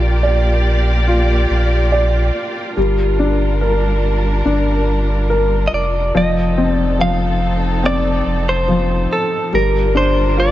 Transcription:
Already playing: A#1 A#3 F4 G4 D5
0.23 D5
1.08 F4
1.50 A#1
1.92 D5
2.77 G1 G3 D4 A#4
3.19 D4
3.61 A#4
4.45 G1 D4
5.30 A#4
5.67 D#5
5.72 F1 D5
6.14 F1 F3 C4 D#4 A4 D#5
6.57 C4
6.71 D5
6.99 F3 F5
7.83 C4 D5
8.26 F1
8.49 C5
8.68 F3
9.13 A4
9.52 G1 G3 D4 F4 A#4
9.95 D4 C5
10.37 F4 D5

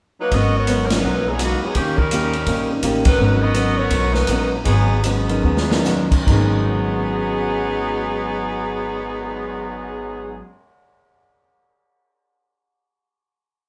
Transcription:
0.20 F#3 A#3 D#4 B4
0.31 G#1 G#2 F#3 B3 C#4 F#4 A#4 D#5, kick, ride
0.56 B3 F#4 A#4 C#5
0.67 G#2 F#3 B3 C#4, hi-hat pedal, ride
0.85 A#4
0.90 F#3 B3 C#4 D#4 A#4 B4, snare, ride
0.94 A#4
1.03 B1 G#2 F#3 B3 C#4
1.29 F#3 B3 D#4 G#4
1.39 G#2 F#3 B3 C#4, cross-stick, hi-hat pedal, ride
1.43 D#3 A#3 F#4
1.63 F#3 B3 D#4 G#4, muted upright bass stroke
1.75 D#2 D#3 A#3 C#4 G4, kick, ride
1.97 G3 C#4 D#4 A#4, kick
2.11 D#3 A#3 C#4 G4, hi-hat pedal, ride
2.33 ride
2.46 A#1 D#3 A#3 C#4 G4, kick, ride
2.70 G3 A#3 C#4 D#4 A#4
2.83 A1 D#3 A#3 C#4 G4, cross-stick, hi-hat pedal, ride
3.05 F#3 D#4 A#4 B4, kick, ride
3.18 G#1 G#2 F#3 B3 C#4 D#4 A#4
3.41 B3 F#4 A#4 D#5
3.54 G#2 F#3 B3 C#4, hi-hat pedal, ride
3.77 B3 F#4 A#4 C#5
3.90 B1 G#2 F#3 B3 C#4, kick, ride
4.12 F#3 D#4 A#4 B4, snare
4.27 A#1 G#2 F#3 B3 C#4, cross-stick, hi-hat pedal, ride
4.64 G#1 G#2 F#3 B3 D#4 G#4, kick, ride
4.68 C#4
5.02 G#2 F#3 B3 C#4 D#4 G#4, hi-hat pedal, ride
5.28 F#3 B3 C#4 D#4 A#4, ride
5.43 D#2 G#2 F#3 B3 C#4
5.57 snare
5.70 F#3 B3 C#4 D#4 A#4, snare
5.84 G#2 F#3 B3 C#4, snare, hi-hat pedal
6.12 kick, crash
6.24 G#1 G#2 D#3 F#3, kick, crash
6.28 F#3 B3 C#4 D#4 G#4 A#4
6.33 C#4
6.55 cymbal swell
6.70 C#5
6.77 F#5
6.86 A#5
6.95 C#6
7.04 F#6
7.15 A#6
7.27 C#7

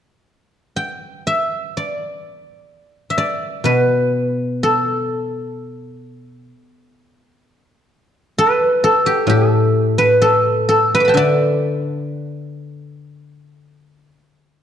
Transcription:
0.76 G5
1.27 E5
1.77 D5
3.10 E5
3.18 D5
3.64 B2 B4
4.63 A4
8.38 B4
8.84 A4
9.06 G4
9.27 A2 G4
9.49 A4
9.98 B4
10.22 A4
10.69 A4
10.95 B4
11.00 D6
11.05 A5 B5
11.09 G5
11.14 D3 D5 E5

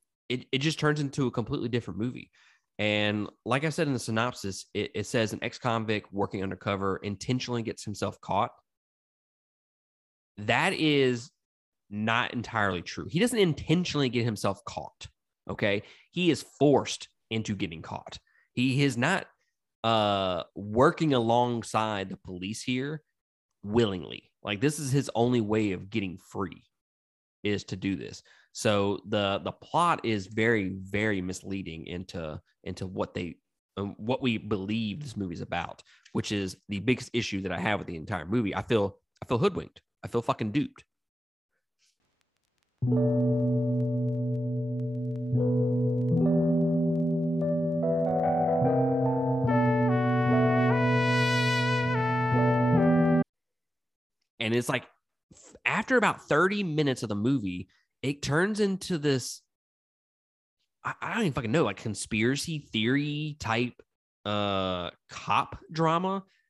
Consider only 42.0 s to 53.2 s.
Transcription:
42.82 B2
42.87 B3
42.92 A4
42.97 D5
45.32 B2 B3
45.37 A4 B4
46.11 E3
46.16 B3
46.21 G4
46.26 D5
47.42 D5
47.83 B4 E5
48.06 C#5 F#5
48.23 D5 F#5 G5
48.48 B4 E5
48.61 C3 C4 G5
48.66 A#4 D#5
49.06 A5
49.44 B2 B3
49.48 A4 D5
49.89 F#4
50.26 B2 B3
50.31 A4 E5
50.71 B4
51.95 A4
52.31 B2 B3
52.36 A4 D5
52.72 E3 B3
52.77 G4 D5

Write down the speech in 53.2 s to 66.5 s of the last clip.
And it's like after about 30 minutes of the movie, it turns into this I, don't even fucking know, like conspiracy theory type uh cop drama.